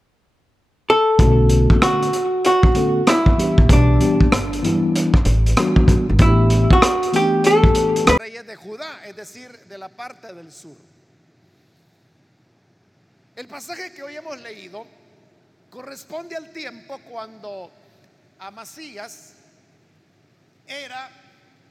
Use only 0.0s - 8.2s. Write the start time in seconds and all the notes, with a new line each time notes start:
0.90 A4
1.18 B1 D3 A3 B3 C#4 F#4, kick, closed hi-hat
1.49 closed hi-hat
1.70 kick
1.82 F#4, cross-stick, closed hi-hat
2.03 closed hi-hat
2.13 closed hi-hat
2.45 F#4, closed hi-hat
2.63 kick
2.74 D3 A3 B3 C#4 A4, closed hi-hat
3.07 E4, cross-stick, closed hi-hat
3.26 kick
3.37 E3 G3 B3 D4 G4, closed hi-hat
3.58 A#1, kick
3.69 B1 D4, kick, closed hi-hat
3.99 E3 G3 B3 D4 G4, closed hi-hat
4.21 kick
4.32 G1, cross-stick, closed hi-hat
4.53 closed hi-hat
4.62 E3 F#3 B3 D4 E4, closed hi-hat
4.69 G3
4.96 closed hi-hat
5.14 kick, cross-stick
5.25 A1, closed hi-hat
5.46 closed hi-hat
5.57 E3 G3 B3 D4 F#4, cross-stick, closed hi-hat
5.76 kick
5.88 kick, closed hi-hat
6.09 G#1
6.19 A1 E3 A3 B3 D4 E4 F#4, kick, closed hi-hat
6.29 G4
6.50 closed hi-hat
6.70 F#4, kick
6.82 cross-stick, closed hi-hat
7.03 closed hi-hat
7.12 E3 A3 B3 C#4 G4, closed hi-hat
7.21 D4
7.44 A4, closed hi-hat
7.64 kick
7.75 closed hi-hat
7.96 closed hi-hat
8.05 D2 F3 A3 C4 D4 A4 B4, cross-stick, closed hi-hat